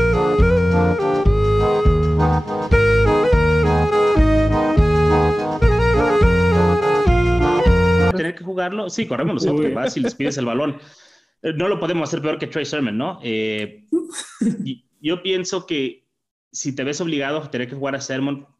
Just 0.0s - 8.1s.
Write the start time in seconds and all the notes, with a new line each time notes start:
Already playing: A#1 A#4
0.11 D3 F3 A#3 D4 G#4, snare
0.38 F2, kick
0.43 A#4
0.50 B4
0.55 A#4, snare
0.70 D3 F3 A#3 D4, snare
0.99 D3 F3 A#3 D4 G4, snare
1.13 snare
1.25 G#1 G#4, kick
1.43 snare
1.57 D#3 G#3 B3 D#4, snare
1.73 snare
1.85 D#2, kick
2.02 snare
2.17 D#3 G#3 B3 D#4, snare
2.31 snare
2.45 D#3 G#3 B3 D#4, snare
2.60 snare
2.71 G#1 A#4 A#5, kick
2.89 snare
3.04 D#3 G#3 B3 D#4 G#4 G#5, snare
3.24 B4 B5
3.32 D#2 A#4 A#5, kick
3.49 snare
3.63 D#3 G#3 B3 D#4 G#4 G#5, snare
3.91 D#3 G#3 B3 D#4 G#4 G#5, snare
4.05 snare
4.16 G#1 D#4 D#5, kick
4.37 snare
4.49 D#3 G#3 B3 D#4 D#5, snare
4.77 D#2 G#4 G#5, kick
4.94 snare
5.08 D#3 G#3 B3 D#4, snare
5.35 D#3 G#3 B3 D#4, snare
5.50 snare
5.61 A#1 A#4 A#5, kick
5.69 G#4 G#5
5.78 A#4 A#5, snare
5.94 D3 F3 A#3 D4 G#4 G#5, snare
6.00 A#4 A#5
6.07 G#4 G#5
6.21 F2 A#4 A#5, kick
6.37 snare
6.52 D3 F3 A#3 D4 G#4 G#5, snare
6.79 D3 F3 A#3 D4 G#4 G#5, snare
6.93 snare
7.06 A#1 F4 F5, kick
7.24 snare
7.37 D3 F3 A#3 D4 F4 F5, snare
7.54 B5, snare
7.61 B4 A#5
7.66 F2 A#4, kick
7.83 snare
7.96 D3 F3 A#3 D4, snare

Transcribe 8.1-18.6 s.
tener que jugarlo, sí, corremos nosotros, vas y les pides el balón. Eh, no lo podemos hacer peor que Trey Sermon, ¿no? Eh, yo pienso que si te ves obligado a tener que jugar a Sermon,